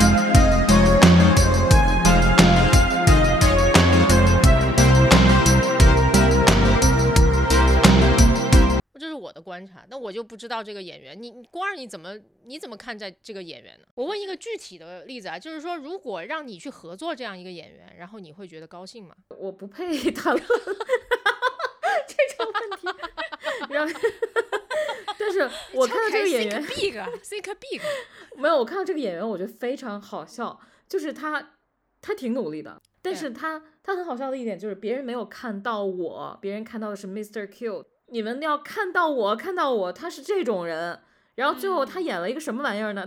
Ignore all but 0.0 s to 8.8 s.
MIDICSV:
0, 0, Header, 1, 7, 480
1, 0, Start_track
1, 0, Key_signature, -4, "minor"
1, 0, Tempo, 681818
1, 1203, Time_signature, 4, 2, 24, 8
1, 6195, End_track
2, 0, Start_track
2, 0, Title_t, "Supersaw synth"
2, 0, Program_c, 0, 81
2, 0, Note_on_c, 0, 77, 123
2, 241, Note_on_c, 0, 75, 108
2, 264, Note_off_c, 0, 77, 0
2, 482, Note_on_c, 0, 73, 111
2, 489, Note_off_c, 0, 75, 0
2, 959, Note_on_c, 0, 72, 101
2, 977, Note_off_c, 0, 73, 0
2, 1198, Note_on_c, 0, 80, 121
2, 1208, Note_off_c, 0, 72, 0
2, 1441, Note_on_c, 0, 77, 124
2, 1448, Note_off_c, 0, 80, 0
2, 2160, Note_on_c, 0, 75, 107
2, 2184, Note_off_c, 0, 77, 0
2, 2402, Note_on_c, 0, 73, 112
2, 2409, Note_off_c, 0, 75, 0
2, 2884, Note_on_c, 0, 72, 100
2, 2897, Note_off_c, 0, 73, 0
2, 3107, Note_off_c, 0, 72, 0
2, 3123, Note_on_c, 0, 76, 114
2, 3222, Note_off_c, 0, 76, 0
2, 3364, Note_on_c, 0, 72, 116
2, 4056, Note_off_c, 0, 72, 0
2, 4084, Note_on_c, 0, 70, 101
2, 6195, Note_off_c, 0, 70, 0
2, 6195, End_track
3, 0, Start_track
3, 0, Title_t, "Analog polysynth"
3, 0, Program_c, 1, 90
3, 243, Note_on_c, 1, 56, 81
3, 243, Note_on_c, 1, 77, 87
3, 244, Note_on_c, 1, 63, 72
3, 244, Note_on_c, 1, 65, 71
3, 320, Note_off_c, 1, 56, 0
3, 320, Note_off_c, 1, 63, 0
3, 320, Note_off_c, 1, 65, 0
3, 320, Note_off_c, 1, 77, 0
3, 483, Note_on_c, 1, 65, 77
3, 484, Note_on_c, 1, 56, 87
3, 484, Note_on_c, 1, 63, 80
3, 484, Note_on_c, 1, 75, 98
3, 560, Note_off_c, 1, 56, 0
3, 560, Note_off_c, 1, 63, 0
3, 560, Note_off_c, 1, 65, 0
3, 560, Note_off_c, 1, 75, 0
3, 844, Note_on_c, 1, 56, 82
3, 844, Note_on_c, 1, 63, 77
3, 844, Note_on_c, 1, 65, 75
3, 844, Note_on_c, 1, 72, 92
3, 920, Note_off_c, 1, 56, 0
3, 920, Note_off_c, 1, 63, 0
3, 920, Note_off_c, 1, 65, 0
3, 920, Note_off_c, 1, 72, 0
3, 1442, Note_on_c, 1, 56, 92
3, 1442, Note_on_c, 1, 65, 83
3, 1443, Note_on_c, 1, 63, 87
3, 1443, Note_on_c, 1, 72, 100
3, 1519, Note_off_c, 1, 56, 0
3, 1519, Note_off_c, 1, 65, 0
3, 1520, Note_off_c, 1, 63, 0
3, 1520, Note_off_c, 1, 72, 0
3, 1803, Note_on_c, 1, 56, 79
3, 1803, Note_on_c, 1, 65, 73
3, 1804, Note_on_c, 1, 63, 71
3, 1804, Note_on_c, 1, 72, 88
3, 1926, Note_off_c, 1, 56, 0
3, 1926, Note_off_c, 1, 63, 0
3, 1926, Note_off_c, 1, 65, 0
3, 1926, Note_off_c, 1, 72, 0
3, 2163, Note_on_c, 1, 56, 78
3, 2163, Note_on_c, 1, 63, 74
3, 2163, Note_on_c, 1, 65, 73
3, 2163, Note_on_c, 1, 77, 89
3, 2240, Note_off_c, 1, 56, 0
3, 2240, Note_off_c, 1, 63, 0
3, 2240, Note_off_c, 1, 65, 0
3, 2240, Note_off_c, 1, 77, 0
3, 2404, Note_on_c, 1, 56, 88
3, 2404, Note_on_c, 1, 63, 78
3, 2404, Note_on_c, 1, 65, 80
3, 2404, Note_on_c, 1, 75, 94
3, 2480, Note_off_c, 1, 56, 0
3, 2480, Note_off_c, 1, 63, 0
3, 2480, Note_off_c, 1, 65, 0
3, 2480, Note_off_c, 1, 75, 0
3, 2763, Note_on_c, 1, 72, 89
3, 2764, Note_on_c, 1, 56, 81
3, 2764, Note_on_c, 1, 63, 76
3, 2764, Note_on_c, 1, 65, 75
3, 2840, Note_off_c, 1, 56, 0
3, 2840, Note_off_c, 1, 63, 0
3, 2840, Note_off_c, 1, 65, 0
3, 2840, Note_off_c, 1, 72, 0
3, 3364, Note_on_c, 1, 58, 94
3, 3364, Note_on_c, 1, 64, 88
3, 3364, Note_on_c, 1, 67, 88
3, 3364, Note_on_c, 1, 72, 101
3, 3440, Note_off_c, 1, 58, 0
3, 3440, Note_off_c, 1, 64, 0
3, 3440, Note_off_c, 1, 67, 0
3, 3440, Note_off_c, 1, 72, 0
3, 3724, Note_on_c, 1, 58, 78
3, 3724, Note_on_c, 1, 64, 72
3, 3724, Note_on_c, 1, 67, 71
3, 3724, Note_on_c, 1, 72, 89
3, 3846, Note_off_c, 1, 58, 0
3, 3846, Note_off_c, 1, 64, 0
3, 3846, Note_off_c, 1, 67, 0
3, 3846, Note_off_c, 1, 72, 0
3, 4083, Note_on_c, 1, 58, 81
3, 4083, Note_on_c, 1, 64, 73
3, 4083, Note_on_c, 1, 67, 71
3, 4083, Note_on_c, 1, 72, 89
3, 4160, Note_off_c, 1, 58, 0
3, 4160, Note_off_c, 1, 64, 0
3, 4160, Note_off_c, 1, 67, 0
3, 4160, Note_off_c, 1, 72, 0
3, 4323, Note_on_c, 1, 58, 89
3, 4324, Note_on_c, 1, 64, 82
3, 4324, Note_on_c, 1, 67, 79
3, 4324, Note_on_c, 1, 76, 99
3, 4400, Note_off_c, 1, 58, 0
3, 4400, Note_off_c, 1, 64, 0
3, 4400, Note_off_c, 1, 67, 0
3, 4400, Note_off_c, 1, 76, 0
3, 4684, Note_on_c, 1, 58, 84
3, 4684, Note_on_c, 1, 64, 75
3, 4684, Note_on_c, 1, 72, 89
3, 4685, Note_on_c, 1, 67, 73
3, 4760, Note_off_c, 1, 58, 0
3, 4760, Note_off_c, 1, 64, 0
3, 4760, Note_off_c, 1, 72, 0
3, 4761, Note_off_c, 1, 67, 0
3, 5283, Note_on_c, 1, 58, 96
3, 5283, Note_on_c, 1, 64, 85
3, 5283, Note_on_c, 1, 67, 90
3, 5283, Note_on_c, 1, 72, 102
3, 5360, Note_off_c, 1, 58, 0
3, 5360, Note_off_c, 1, 64, 0
3, 5360, Note_off_c, 1, 67, 0
3, 5360, Note_off_c, 1, 72, 0
3, 5642, Note_on_c, 1, 67, 74
3, 5643, Note_on_c, 1, 58, 79
3, 5643, Note_on_c, 1, 64, 74
3, 5643, Note_on_c, 1, 72, 88
3, 5765, Note_off_c, 1, 67, 0
3, 5766, Note_off_c, 1, 58, 0
3, 5766, Note_off_c, 1, 64, 0
3, 5766, Note_off_c, 1, 72, 0
3, 6002, Note_on_c, 1, 58, 82
3, 6002, Note_on_c, 1, 67, 75
3, 6003, Note_on_c, 1, 64, 74
3, 6003, Note_on_c, 1, 72, 88
3, 6079, Note_off_c, 1, 58, 0
3, 6079, Note_off_c, 1, 67, 0
3, 6080, Note_off_c, 1, 64, 0
3, 6080, Note_off_c, 1, 72, 0
3, 6195, End_track
4, 0, Start_track
4, 0, Title_t, "Analog synth pad"
4, 0, Program_c, 2, 89
4, 0, Note_on_c, 2, 53, 86
4, 0, Note_on_c, 2, 60, 77
4, 0, Note_on_c, 2, 63, 77
4, 0, Note_on_c, 2, 68, 90
4, 0, Note_on_c, 2, 79, 73
4, 1174, Note_off_c, 2, 79, 0
4, 1204, Note_on_c, 2, 65, 79
4, 3095, Note_off_c, 2, 60, 0
4, 3096, Note_off_c, 2, 53, 0
4, 3096, Note_off_c, 2, 63, 0
4, 3096, Note_off_c, 2, 68, 0
4, 3104, Note_off_c, 2, 65, 0
4, 3124, Note_on_c, 2, 64, 75
4, 3124, Note_on_c, 2, 70, 95
4, 3125, Note_on_c, 2, 48, 84
4, 3125, Note_on_c, 2, 60, 74
4, 3125, Note_on_c, 2, 67, 78
4, 5025, Note_off_c, 2, 70, 0
4, 5038, Note_on_c, 2, 72, 95
4, 6195, Note_off_c, 2, 48, 0
4, 6195, Note_off_c, 2, 60, 0
4, 6195, Note_off_c, 2, 64, 0
4, 6195, Note_off_c, 2, 67, 0
4, 6195, Note_off_c, 2, 72, 0
4, 6195, End_track
5, 0, Start_track
5, 0, Title_t, "Synth arpeggio sound"
5, 0, Program_c, 3, 84
5, 5, Note_on_c, 3, 56, 104
5, 132, Note_off_c, 3, 56, 0
5, 243, Note_on_c, 3, 60, 88
5, 456, Note_off_c, 3, 60, 0
5, 483, Note_on_c, 3, 56, 78
5, 611, Note_off_c, 3, 56, 0
5, 723, Note_on_c, 3, 53, 102
5, 936, Note_off_c, 3, 53, 0
5, 1203, Note_on_c, 3, 51, 81
5, 1416, Note_off_c, 3, 51, 0
5, 1444, Note_on_c, 3, 53, 103
5, 1672, Note_off_c, 3, 53, 0
5, 1684, Note_on_c, 3, 56, 76
5, 1897, Note_off_c, 3, 56, 0
5, 1923, Note_on_c, 3, 60, 77
5, 2051, Note_off_c, 3, 60, 0
5, 2163, Note_on_c, 3, 51, 84
5, 2376, Note_off_c, 3, 51, 0
5, 2644, Note_on_c, 3, 53, 105
5, 2871, Note_off_c, 3, 53, 0
5, 2883, Note_on_c, 3, 56, 105
5, 3011, Note_off_c, 3, 56, 0
5, 3122, Note_on_c, 3, 60, 80
5, 3336, Note_off_c, 3, 60, 0
5, 3362, Note_on_c, 3, 58, 78
5, 3491, Note_off_c, 3, 58, 0
5, 3602, Note_on_c, 3, 55, 99
5, 3816, Note_off_c, 3, 55, 0
5, 4084, Note_on_c, 3, 52, 88
5, 4297, Note_off_c, 3, 52, 0
5, 4322, Note_on_c, 3, 55, 101
5, 4551, Note_off_c, 3, 55, 0
5, 4563, Note_on_c, 3, 58, 79
5, 4776, Note_off_c, 3, 58, 0
5, 4802, Note_on_c, 3, 60, 74
5, 4931, Note_off_c, 3, 60, 0
5, 5042, Note_on_c, 3, 52, 81
5, 5256, Note_off_c, 3, 52, 0
5, 5522, Note_on_c, 3, 55, 105
5, 5751, Note_off_c, 3, 55, 0
5, 5763, Note_on_c, 3, 58, 101
5, 5891, Note_off_c, 3, 58, 0
5, 6004, Note_on_c, 3, 60, 86
5, 6195, Note_off_c, 3, 60, 0
5, 6195, End_track
6, 0, Start_track
6, 0, Title_t, "Analog synth bass"
6, 0, Program_c, 4, 38
6, 2, Note_on_c, 4, 29, 82
6, 101, Note_off_c, 4, 29, 0
6, 243, Note_on_c, 4, 29, 90
6, 440, Note_off_c, 4, 29, 0
6, 482, Note_on_c, 4, 29, 80
6, 680, Note_off_c, 4, 29, 0
6, 723, Note_on_c, 4, 41, 100
6, 920, Note_off_c, 4, 41, 0
6, 963, Note_on_c, 4, 29, 98
6, 1160, Note_off_c, 4, 29, 0
6, 1202, Note_on_c, 4, 29, 98
6, 1399, Note_off_c, 4, 29, 0
6, 1442, Note_on_c, 4, 29, 98
6, 1639, Note_off_c, 4, 29, 0
6, 1682, Note_on_c, 4, 29, 84
6, 1880, Note_off_c, 4, 29, 0
6, 1922, Note_on_c, 4, 29, 82
6, 2021, Note_off_c, 4, 29, 0
6, 2161, Note_on_c, 4, 29, 90
6, 2359, Note_off_c, 4, 29, 0
6, 2402, Note_on_c, 4, 29, 85
6, 2600, Note_off_c, 4, 29, 0
6, 2643, Note_on_c, 4, 41, 98
6, 2840, Note_off_c, 4, 41, 0
6, 2881, Note_on_c, 4, 29, 100
6, 3079, Note_off_c, 4, 29, 0
6, 3122, Note_on_c, 4, 36, 101
6, 3320, Note_off_c, 4, 36, 0
6, 3362, Note_on_c, 4, 36, 98
6, 3559, Note_off_c, 4, 36, 0
6, 3601, Note_on_c, 4, 36, 84
6, 3799, Note_off_c, 4, 36, 0
6, 3841, Note_on_c, 4, 36, 82
6, 3941, Note_off_c, 4, 36, 0
6, 4081, Note_on_c, 4, 36, 95
6, 4279, Note_off_c, 4, 36, 0
6, 4320, Note_on_c, 4, 36, 86
6, 4518, Note_off_c, 4, 36, 0
6, 4561, Note_on_c, 4, 31, 103
6, 4759, Note_off_c, 4, 31, 0
6, 4801, Note_on_c, 4, 36, 94
6, 4999, Note_off_c, 4, 36, 0
6, 5041, Note_on_c, 4, 36, 102
6, 5239, Note_off_c, 4, 36, 0
6, 5282, Note_on_c, 4, 36, 101
6, 5479, Note_off_c, 4, 36, 0
6, 5522, Note_on_c, 4, 36, 88
6, 5720, Note_off_c, 4, 36, 0
6, 5761, Note_on_c, 4, 36, 85
6, 5861, Note_off_c, 4, 36, 0
6, 6002, Note_on_c, 4, 36, 91
6, 6195, Note_off_c, 4, 36, 0
6, 6195, End_track
7, 0, Start_track
7, 0, Title_t, "Drums"
7, 3, Note_on_c, 9, 42, 67
7, 3, Note_on_c, 9, 54, 72
7, 73, Note_off_c, 9, 42, 0
7, 73, Note_off_c, 9, 54, 0
7, 123, Note_on_c, 9, 54, 31
7, 193, Note_off_c, 9, 54, 0
7, 243, Note_on_c, 9, 36, 114
7, 244, Note_on_c, 9, 42, 90
7, 244, Note_on_c, 9, 54, 39
7, 314, Note_off_c, 9, 36, 0
7, 314, Note_off_c, 9, 42, 0
7, 314, Note_off_c, 9, 54, 0
7, 363, Note_on_c, 9, 54, 20
7, 433, Note_off_c, 9, 54, 0
7, 483, Note_on_c, 9, 42, 64
7, 483, Note_on_c, 9, 54, 71
7, 554, Note_off_c, 9, 42, 0
7, 554, Note_off_c, 9, 54, 0
7, 602, Note_on_c, 9, 54, 30
7, 673, Note_off_c, 9, 54, 0
7, 723, Note_on_c, 9, 38, 125
7, 723, Note_on_c, 9, 39, 92
7, 723, Note_on_c, 9, 42, 91
7, 723, Note_on_c, 9, 54, 40
7, 794, Note_off_c, 9, 38, 0
7, 794, Note_off_c, 9, 39, 0
7, 794, Note_off_c, 9, 42, 0
7, 794, Note_off_c, 9, 54, 0
7, 843, Note_on_c, 9, 54, 20
7, 913, Note_off_c, 9, 54, 0
7, 962, Note_on_c, 9, 42, 62
7, 962, Note_on_c, 9, 54, 73
7, 963, Note_on_c, 9, 36, 59
7, 1032, Note_off_c, 9, 42, 0
7, 1032, Note_off_c, 9, 54, 0
7, 1033, Note_off_c, 9, 36, 0
7, 1082, Note_on_c, 9, 54, 32
7, 1152, Note_off_c, 9, 54, 0
7, 1202, Note_on_c, 9, 42, 92
7, 1202, Note_on_c, 9, 54, 41
7, 1203, Note_on_c, 9, 36, 118
7, 1273, Note_off_c, 9, 36, 0
7, 1273, Note_off_c, 9, 42, 0
7, 1273, Note_off_c, 9, 54, 0
7, 1322, Note_on_c, 9, 54, 21
7, 1392, Note_off_c, 9, 54, 0
7, 1442, Note_on_c, 9, 42, 60
7, 1442, Note_on_c, 9, 54, 70
7, 1513, Note_off_c, 9, 42, 0
7, 1513, Note_off_c, 9, 54, 0
7, 1562, Note_on_c, 9, 54, 31
7, 1632, Note_off_c, 9, 54, 0
7, 1682, Note_on_c, 9, 38, 116
7, 1682, Note_on_c, 9, 39, 94
7, 1682, Note_on_c, 9, 42, 86
7, 1682, Note_on_c, 9, 54, 40
7, 1752, Note_off_c, 9, 38, 0
7, 1752, Note_off_c, 9, 39, 0
7, 1752, Note_off_c, 9, 42, 0
7, 1752, Note_off_c, 9, 54, 0
7, 1803, Note_on_c, 9, 54, 21
7, 1873, Note_off_c, 9, 54, 0
7, 1923, Note_on_c, 9, 36, 101
7, 1923, Note_on_c, 9, 42, 66
7, 1923, Note_on_c, 9, 54, 76
7, 1993, Note_off_c, 9, 36, 0
7, 1993, Note_off_c, 9, 42, 0
7, 1993, Note_off_c, 9, 54, 0
7, 2043, Note_on_c, 9, 54, 30
7, 2113, Note_off_c, 9, 54, 0
7, 2163, Note_on_c, 9, 36, 113
7, 2163, Note_on_c, 9, 42, 90
7, 2163, Note_on_c, 9, 54, 43
7, 2233, Note_off_c, 9, 36, 0
7, 2233, Note_off_c, 9, 42, 0
7, 2233, Note_off_c, 9, 54, 0
7, 2282, Note_on_c, 9, 54, 21
7, 2352, Note_off_c, 9, 54, 0
7, 2402, Note_on_c, 9, 42, 63
7, 2402, Note_on_c, 9, 54, 74
7, 2403, Note_on_c, 9, 36, 58
7, 2472, Note_off_c, 9, 42, 0
7, 2472, Note_off_c, 9, 54, 0
7, 2473, Note_off_c, 9, 36, 0
7, 2523, Note_on_c, 9, 54, 31
7, 2593, Note_off_c, 9, 54, 0
7, 2642, Note_on_c, 9, 38, 116
7, 2642, Note_on_c, 9, 39, 93
7, 2642, Note_on_c, 9, 42, 88
7, 2642, Note_on_c, 9, 54, 40
7, 2712, Note_off_c, 9, 38, 0
7, 2712, Note_off_c, 9, 39, 0
7, 2712, Note_off_c, 9, 42, 0
7, 2712, Note_off_c, 9, 54, 0
7, 2763, Note_on_c, 9, 54, 21
7, 2833, Note_off_c, 9, 54, 0
7, 2883, Note_on_c, 9, 42, 64
7, 2883, Note_on_c, 9, 54, 74
7, 2953, Note_off_c, 9, 42, 0
7, 2953, Note_off_c, 9, 54, 0
7, 3002, Note_on_c, 9, 54, 31
7, 3073, Note_off_c, 9, 54, 0
7, 3122, Note_on_c, 9, 36, 114
7, 3123, Note_on_c, 9, 42, 95
7, 3123, Note_on_c, 9, 54, 44
7, 3193, Note_off_c, 9, 36, 0
7, 3194, Note_off_c, 9, 42, 0
7, 3194, Note_off_c, 9, 54, 0
7, 3243, Note_on_c, 9, 54, 21
7, 3313, Note_off_c, 9, 54, 0
7, 3364, Note_on_c, 9, 42, 61
7, 3364, Note_on_c, 9, 54, 70
7, 3434, Note_off_c, 9, 42, 0
7, 3434, Note_off_c, 9, 54, 0
7, 3483, Note_on_c, 9, 54, 31
7, 3554, Note_off_c, 9, 54, 0
7, 3603, Note_on_c, 9, 38, 118
7, 3603, Note_on_c, 9, 39, 101
7, 3603, Note_on_c, 9, 42, 89
7, 3603, Note_on_c, 9, 54, 42
7, 3674, Note_off_c, 9, 38, 0
7, 3674, Note_off_c, 9, 39, 0
7, 3674, Note_off_c, 9, 42, 0
7, 3674, Note_off_c, 9, 54, 0
7, 3723, Note_on_c, 9, 54, 22
7, 3794, Note_off_c, 9, 54, 0
7, 3843, Note_on_c, 9, 42, 67
7, 3843, Note_on_c, 9, 54, 76
7, 3914, Note_off_c, 9, 42, 0
7, 3914, Note_off_c, 9, 54, 0
7, 3963, Note_on_c, 9, 54, 30
7, 4033, Note_off_c, 9, 54, 0
7, 4082, Note_on_c, 9, 36, 113
7, 4082, Note_on_c, 9, 42, 89
7, 4082, Note_on_c, 9, 54, 40
7, 4152, Note_off_c, 9, 36, 0
7, 4153, Note_off_c, 9, 42, 0
7, 4153, Note_off_c, 9, 54, 0
7, 4203, Note_on_c, 9, 54, 22
7, 4274, Note_off_c, 9, 54, 0
7, 4323, Note_on_c, 9, 42, 65
7, 4323, Note_on_c, 9, 54, 76
7, 4394, Note_off_c, 9, 42, 0
7, 4394, Note_off_c, 9, 54, 0
7, 4443, Note_on_c, 9, 54, 32
7, 4513, Note_off_c, 9, 54, 0
7, 4562, Note_on_c, 9, 38, 113
7, 4562, Note_on_c, 9, 39, 101
7, 4562, Note_on_c, 9, 42, 92
7, 4562, Note_on_c, 9, 54, 43
7, 4632, Note_off_c, 9, 38, 0
7, 4632, Note_off_c, 9, 39, 0
7, 4632, Note_off_c, 9, 42, 0
7, 4632, Note_off_c, 9, 54, 0
7, 4682, Note_on_c, 9, 54, 21
7, 4752, Note_off_c, 9, 54, 0
7, 4801, Note_on_c, 9, 42, 64
7, 4801, Note_on_c, 9, 54, 76
7, 4802, Note_on_c, 9, 36, 54
7, 4872, Note_off_c, 9, 36, 0
7, 4872, Note_off_c, 9, 42, 0
7, 4872, Note_off_c, 9, 54, 0
7, 4922, Note_on_c, 9, 54, 32
7, 4993, Note_off_c, 9, 54, 0
7, 5042, Note_on_c, 9, 36, 119
7, 5043, Note_on_c, 9, 42, 99
7, 5043, Note_on_c, 9, 54, 42
7, 5112, Note_off_c, 9, 36, 0
7, 5113, Note_off_c, 9, 42, 0
7, 5113, Note_off_c, 9, 54, 0
7, 5163, Note_on_c, 9, 54, 21
7, 5233, Note_off_c, 9, 54, 0
7, 5282, Note_on_c, 9, 42, 67
7, 5282, Note_on_c, 9, 54, 70
7, 5353, Note_off_c, 9, 42, 0
7, 5353, Note_off_c, 9, 54, 0
7, 5402, Note_on_c, 9, 54, 29
7, 5473, Note_off_c, 9, 54, 0
7, 5523, Note_on_c, 9, 38, 117
7, 5523, Note_on_c, 9, 39, 103
7, 5523, Note_on_c, 9, 42, 95
7, 5523, Note_on_c, 9, 54, 41
7, 5593, Note_off_c, 9, 38, 0
7, 5593, Note_off_c, 9, 39, 0
7, 5593, Note_off_c, 9, 42, 0
7, 5593, Note_off_c, 9, 54, 0
7, 5642, Note_on_c, 9, 54, 21
7, 5712, Note_off_c, 9, 54, 0
7, 5762, Note_on_c, 9, 36, 102
7, 5762, Note_on_c, 9, 42, 69
7, 5762, Note_on_c, 9, 54, 74
7, 5832, Note_off_c, 9, 42, 0
7, 5832, Note_off_c, 9, 54, 0
7, 5833, Note_off_c, 9, 36, 0
7, 5882, Note_on_c, 9, 54, 31
7, 5952, Note_off_c, 9, 54, 0
7, 6002, Note_on_c, 9, 36, 116
7, 6002, Note_on_c, 9, 42, 92
7, 6002, Note_on_c, 9, 54, 41
7, 6072, Note_off_c, 9, 36, 0
7, 6073, Note_off_c, 9, 42, 0
7, 6073, Note_off_c, 9, 54, 0
7, 6123, Note_on_c, 9, 54, 21
7, 6193, Note_off_c, 9, 54, 0
7, 6195, End_track
0, 0, End_of_file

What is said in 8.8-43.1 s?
这是我的观察，那我就不知道这个演员，你你光儿你怎么你怎么看待这个演员呢？我问一个具体的例子啊，就是说，如果让你去合作这样一个演员，然后你会觉得高兴吗？我不配谈论这种问题。然后，但是 我看到这个演员，big，think big，没有，我看到这个演员，我觉得非常好笑，就是他，他挺努力的，但是他他很好笑的一点就是别人没有看到我，别人看到的是 Mr. Q，你们要看到我，看到我，他是这种人。然后最后他演了一个什么玩意儿呢？